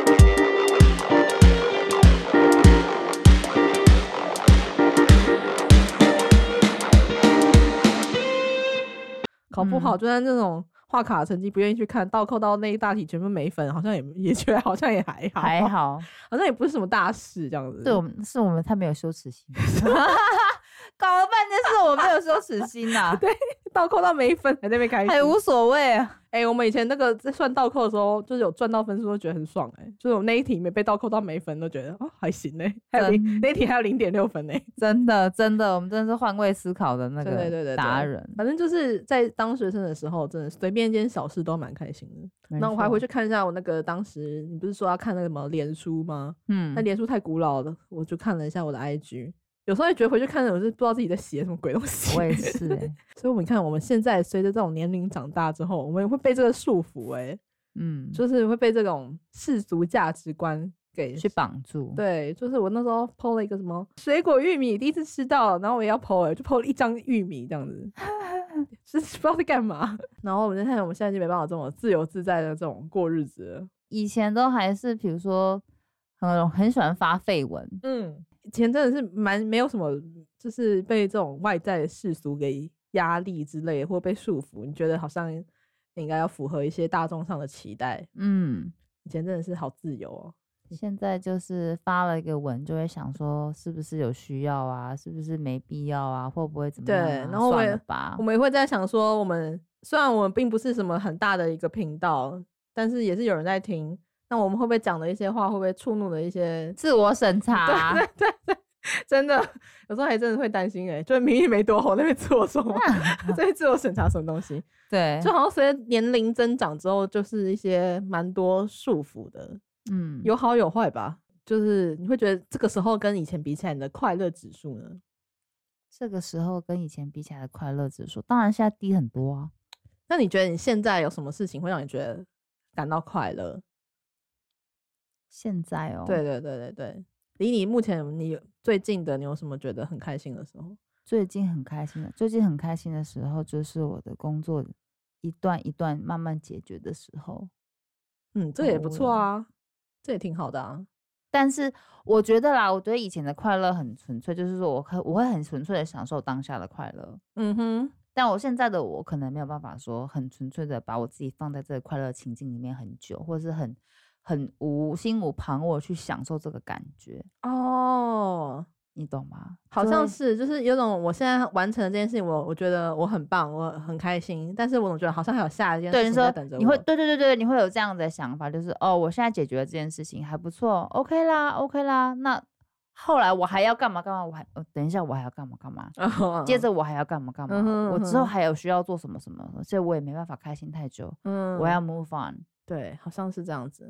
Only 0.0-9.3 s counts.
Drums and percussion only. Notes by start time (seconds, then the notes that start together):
0.07 closed hi-hat
0.19 kick, closed hi-hat
0.38 closed hi-hat
0.68 closed hi-hat
0.80 kick, snare, closed hi-hat
0.99 closed hi-hat
1.30 closed hi-hat
1.42 kick, snare, closed hi-hat
1.91 closed hi-hat
2.03 kick, snare, closed hi-hat
2.52 closed hi-hat
2.64 kick, snare, closed hi-hat
3.13 closed hi-hat
3.25 kick, snare, closed hi-hat
3.44 closed hi-hat
3.75 closed hi-hat
3.87 kick, snare, closed hi-hat
4.36 closed hi-hat
4.48 kick, snare, closed hi-hat
4.97 closed hi-hat
5.09 kick, snare, closed hi-hat
5.58 closed hi-hat
5.70 kick, snare, closed hi-hat
5.89 closed hi-hat
6.01 snare
6.19 closed hi-hat
6.31 kick, snare, closed hi-hat
6.62 snare
6.81 closed hi-hat
6.93 kick, snare, closed hi-hat
7.23 snare
7.42 closed hi-hat
7.54 kick, snare, closed hi-hat
7.84 snare
8.03 closed hi-hat